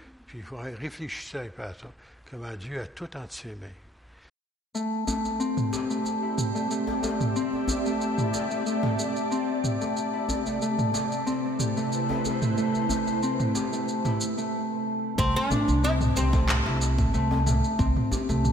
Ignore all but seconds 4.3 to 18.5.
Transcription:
4.75 A3 C4, shaker
4.99 G4
5.07 A3, djembe bass, shaker
5.25 djembe tone, shaker
5.40 C4, shaker
5.57 mid tom, shaker
5.65 D5
5.73 G4, djembe slap, shaker
5.90 A3, shaker
6.05 djembe slap, shaker
6.22 E4
6.38 mid tom, shaker
6.55 A3, shaker
6.60 E5
6.71 A3, shaker
6.87 djembe slap, djembe tone
7.03 A3, djembe tone, shaker
7.20 mid tom, shaker
7.36 C4, shaker
7.53 djembe tone
7.68 G4, djembe bass, shaker
7.86 A3, djembe tone, shaker
8.01 shaker
8.18 E4, mid tom, shaker
8.34 djembe slap, shaker
8.51 A3, shaker
8.66 A3, shaker
8.83 mid tom, djembe slap
8.99 A3, shaker
9.16 shaker
9.31 C4, shaker
9.64 G4, mid tom, shaker
9.81 A3, djembe slap, shaker
9.96 C3, shaker
10.04 A3
10.14 E4
10.29 djembe bass, shaker
10.46 A3, djembe tone, shaker
10.62 A3, shaker
10.79 mid tom, shaker
10.92 A3 E4, djembe slap, shaker
11.12 shaker
11.18 B4
11.26 C4, djembe slap, shaker
11.53 C5
11.59 G4, mid tom, shaker
11.77 A3, shaker
11.92 shaker
12.09 E4, djembe slap, djembe tone
12.25 djembe tone, shaker
12.42 A3, mid tom, shaker
12.57 A3, shaker
12.75 djembe tone, shaker
12.89 A3, djembe bass, shaker
13.07 djembe tone, shaker
13.23 C4, shaker
13.40 mid tom, shaker
13.55 G4, djembe slap, shaker
13.73 A3, shaker
13.88 shaker
14.05 E4, mid tom, djembe slap, shaker
14.21 shaker
14.38 A3, shaker
15.18 C2 A3 C4, kick, shaker
15.36 D4
15.51 A3, mid tom, djembe bass, shaker
15.68 C2, djembe tone, shaker
15.83 C4 E4, shaker
16.01 mid tom, shaker
16.16 C2 C4 G4, shaker
16.33 A3, kick, djembe slap, shaker
16.49 clap, mid tom, shaker
16.66 C2 E4, djembe slap
16.82 shaker
16.98 A3, kick, mid tom, djembe slap, shaker
17.14 C2 A3, shaker
17.31 djembe tone
17.46 A3, mid tom, djembe tone, shaker
17.64 shaker
17.79 C2 C4, kick, shaker
17.96 mid tom, djembe tone
18.11 G4, djembe bass, shaker
18.29 C2 A3, djembe tone, shaker
18.45 mid tom, shaker

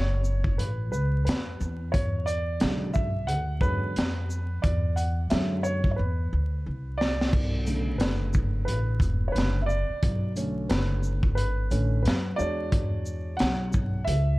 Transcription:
Already playing: F#1 C#5
0.24 shaker
0.44 kick
0.58 A1 B4, closed hi-hat
0.92 C#2 B4, shaker
1.25 F2 B4, snare, closed hi-hat
1.60 E2, shaker
1.92 C#5, kick, closed hi-hat
2.26 D5, closed hi-hat, shaker
2.60 B1 C#3 D3 F#3 G#3, snare, closed hi-hat
2.93 E5, kick, shaker
3.27 D2 F#5, closed hi-hat
3.61 E2 D3 F#3 G#3 C#4 B4, kick, shaker
3.96 F2, snare, closed hi-hat
4.30 shaker
4.62 E2 D5, kick, closed hi-hat
4.96 F#5, closed hi-hat, shaker
5.30 F#2 D3 F#3 G#3 C#4 E5, snare, closed hi-hat
5.63 C#5, shaker
5.84 kick
5.92 C#5
5.96 E2 B4
6.33 D2
6.66 C2
6.98 D5, snare
7.21 snare
7.33 B1, kick, crash
7.66 C#3 D3 A3, closed hi-hat, shaker
7.98 F#1 B4, snare, closed hi-hat
8.33 kick, shaker
8.65 A1 B4, closed hi-hat
9.00 E1, kick, closed hi-hat, shaker
9.28 C#5
9.32 F#1 D3 A3 C#4 B4, closed hi-hat
9.38 snare
9.62 E5
9.66 D5, shaker
9.89 muted upright bass stroke
10.03 B1, kick, closed hi-hat
10.36 D3 A3 C#4, closed hi-hat, shaker
10.69 F#1 B4, snare, closed hi-hat
11.03 shaker
11.23 kick
11.35 G#1 B4, closed hi-hat
11.71 A1 D3 A3 C#4, closed hi-hat, shaker
12.03 F#2 B4, closed hi-hat
12.08 snare
12.36 E2 G#3 D4 F#4 C#5 D5, shaker
12.72 kick, closed hi-hat
13.06 shaker
13.37 B1 F#5, snare, closed hi-hat
13.73 kick, shaker
14.04 C#2 E5, closed hi-hat

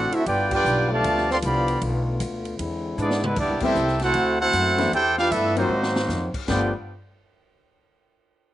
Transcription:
Already playing: A1 D3 A3 C4 D4 F#4 A4 C5 F#5
0.12 C4 E4 F#4 A4 E5, muted upright bass stroke, ride
0.26 G1 G3 B3 D4 F4 G4 B4 D5 G5, kick, ride
0.51 B3 D4 F4 G4 B4 D5 G5, kick, crash
0.64 B1, hi-hat pedal
0.90 D3 F3 A3 G4 D5 F5 A5
1.04 D2, kick, ride
1.18 snare
1.30 C4 A4 D5 F5 C6, snare
1.42 C2 D3 F3 B3 G4 D5 F5 B5, kick, hi-hat pedal, ride
1.68 ride
1.81 B1 A3, kick, ride
2.20 D2, kick, hi-hat pedal, ride
2.45 ride
2.58 E2 D3 G#3 C4 E4, kick, ride
2.98 G#2 G#3 B3 D4 E4 G#4 D5, hi-hat pedal
3.11 snare
3.24 D3 G#3 B3 D4 E4 B4, mid tom
3.36 E2 B3 D4 E4 G4 D5, kick, crash
3.49 C2
3.60 A1 G3 A3 B3 C4 E4 G4 A4 E5, kick, crash
3.75 C2, hi-hat pedal
3.88 snare
4.00 A3 C4 E4 F#4 A4 C5 F#5, snare, ride
4.14 D2, kick, ride
4.40 A3 C4 E4 F#4 A4 C5 F#5
4.53 F#2, kick, hi-hat pedal, ride
4.67 snare
4.78 E3 A3 B3 D4 E4, snare, ride
4.92 E2 E4 G4 A4 C5 G5, kick, ride
5.18 D4 F4 G4 B4 F5, snare
5.31 G2 A3 B3 D4 E4 A4 B4 E5, kick, hi-hat pedal, ride
5.56 D#3 F#3 A#3 C4 D#4 F4 F#4 C5, ride
5.69 G#2
5.83 snare
5.96 snare
6.08 F2, snare, hi-hat pedal
6.34 muted upright bass stroke, kick, crash
6.47 G1 G2 D3 F3 G3 A3 B3 D4 F4 B4 D5 G5, kick, snare, crash

